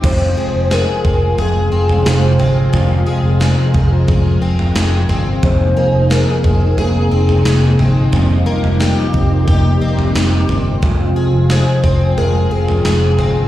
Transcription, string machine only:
0.04 5.40 C3 medium
0.04 5.40 F3 medium
0.04 8.09 G#3 medium
0.04 5.40 F4 medium
0.04 2.71 G#4 medium
2.74 5.41 A#4 medium
5.44 10.79 C3 medium
5.44 8.10 A#3 medium
5.44 10.79 D#4 medium
5.44 8.10 G#4 medium
8.13 10.80 G3 medium
8.13 10.80 A#3 medium
8.13 10.80 G4 medium
10.83 13.47 C3 medium
10.83 13.47 F3 medium
10.83 13.47 G#3 medium
10.83 13.47 F4 medium
10.83 13.47 G#4 medium

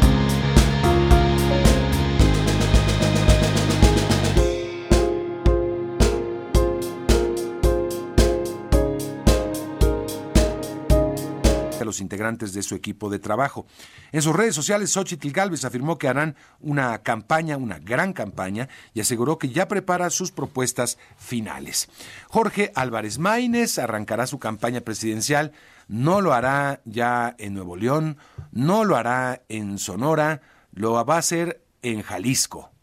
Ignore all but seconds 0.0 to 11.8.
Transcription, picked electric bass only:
0.02 0.40 C#2 loud
0.43 0.81 C#2 medium
0.83 1.09 C#2 medium
1.11 2.15 C#2 medium
2.20 2.57 G#1 medium
2.60 2.98 G#1 medium
3.01 3.26 G#1 medium
3.28 4.06 G#1 medium
4.10 4.35 G1 medium

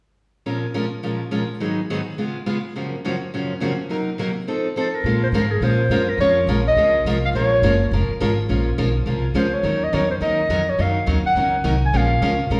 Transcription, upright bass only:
5.04 5.31 A#2 medium
5.32 5.60 G#2 medium
5.61 5.88 A#2 medium
5.89 6.17 F#2 medium
6.18 6.46 F2 medium
6.47 6.75 A#1 medium
6.75 7.04 C#2 medium
7.05 7.32 C2 medium
7.33 7.61 A#1 medium
7.62 7.90 F#1 medium
7.91 8.07 F1 medium
8.09 muted upright bass stroke soft
8.21 8.49 G#1 medium
8.49 8.77 A#1 medium
8.78 9.05 B1 medium
9.06 9.33 C2 medium
9.34 9.62 C#2 medium
9.63 9.91 D#2 medium
9.93 10.20 E2 medium
10.21 10.48 D#2 medium
10.49 10.77 F2 medium
10.79 11.06 F#2 medium
11.07 11.23 D#2 medium
11.24 muted upright bass stroke soft
11.35 11.63 C#2 medium
11.64 11.92 C2 medium
11.93 12.21 A#1 medium
12.22 12.50 C#2 medium
12.50 12.59 A#1 medium

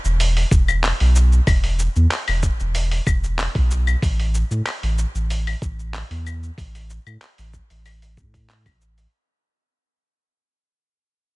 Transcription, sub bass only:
0.04 0.44 E1 medium
0.51 0.92 E1 medium
1.00 1.40 B1 loud
1.47 1.88 E1 medium
1.96 2.07 E2 loud
2.28 2.50 E1 loud
2.60 3.00 E1 medium
3.06 3.47 E1 medium
3.55 3.95 B1 loud
4.02 4.43 A1 loud
4.51 4.62 A2 medium
4.83 5.05 A1 loud
5.14 5.55 A1 medium
5.62 6.03 A1 medium
6.10 6.50 E2 loud
6.58 6.99 A1 loud
7.06 7.17 A2 loud
7.38 7.60 A1 loud
7.70 8.19 A1 medium
8.17 8.67 A2 loud
8.66 9.06 A1 loud

